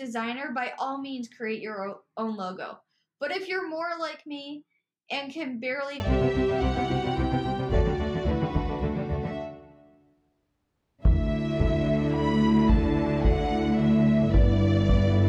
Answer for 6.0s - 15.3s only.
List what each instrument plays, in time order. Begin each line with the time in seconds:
6.07 double bass section C2, cello section C3, french horn section G3 C5, violin section C4 G4 E5, viola section G4
6.21 cello section C3, violin section B3
6.34 double bass section C2, cello section C3, violin section C4
6.49 cello section C3, violin section G3
6.62 double bass section C2, cello section C3, violin section C4 F#5, viola section E4
6.77 cello section C3, violin section B3
6.90 double bass section C2, cello section C3, violin section C4, viola section F#4
7.05 cello section C3, violin section G3
7.16 double bass section C2, cello section C3, violin section C4 G5, viola section E4
7.31 cello section C3, violin section B3
7.43 double bass section C2, cello section C3, violin section C4, viola section G4
7.58 cello section C3, violin section G3
7.70 double bass section D2, cello section D3, french horn section F#3 A4, violin section A3 F#4 D5, viola section F#4, taiko
7.86 cello section D3, violin section G3
7.99 double bass section D2, cello section D3, violin section A3
8.14 cello section D3, violin section A3
8.25 double bass section D2, cello section D3, violin section A3 B4, viola section E4
8.41 cello section D3, violin section G3
8.53 double bass section D2, cello section D3, violin section A3, viola section D4, taiko
8.68 cello section D3, violin section A3
8.82 double bass section D2, cello section D3, violin section A3 A4
8.96 cello section D3, violin section G3
9.09 double bass section D2, cello section D3, violin section A3
9.23 cello section D3, violin section A3 E5
11.04 double bass section D2, cello section D3, trombone section D3 A3, viola section A3 E4, french horn section D4 E4, violin section E5, taiko
11.60 taiko
12.14 violin section B5
12.69 violin section A5, taiko
13.23 violin section F#5, taiko
13.78 violin section E5
14.33 double bass section G1, cello section G2, trombone section D3 B3, viola section B3 E4, french horn section D4 E4, violin section D5, taiko
14.89 taiko